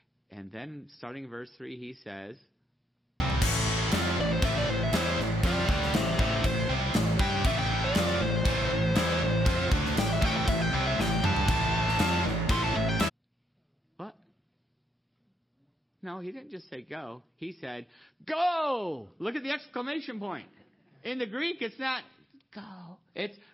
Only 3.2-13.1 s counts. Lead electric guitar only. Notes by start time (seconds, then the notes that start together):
4.21 D5
4.33 C5
4.45 E5
4.58 D5
4.69 C5
4.83 E5
4.96 C5
5.46 D5 G5
5.70 D5 G5
5.96 C5 E5
6.21 C5 E5
6.45 C5
7.21 G5
7.47 E5
7.59 G5
7.84 D5
8.22 C5
9.99 G5
10.13 E5
10.25 G5
10.36 G5
10.49 E5
10.61 G5
10.75 G5
10.87 E5
11.00 G5
11.25 A5
12.51 C6
12.64 A5
12.75 E5
12.89 G5
13.00 E5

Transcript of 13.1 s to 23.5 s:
What? No, he didn't just say go. He said, go! Look at the exclamation point. In the Greek, it's not go. It's